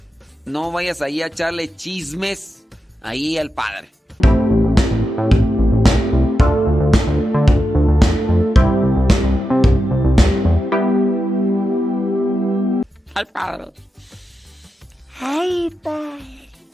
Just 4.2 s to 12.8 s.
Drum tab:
SD |--o---o-|--o---o-|--o---o-|--------|
BD |o-o-o-o-|o-o-o-o-|o-o-o-o-|--------|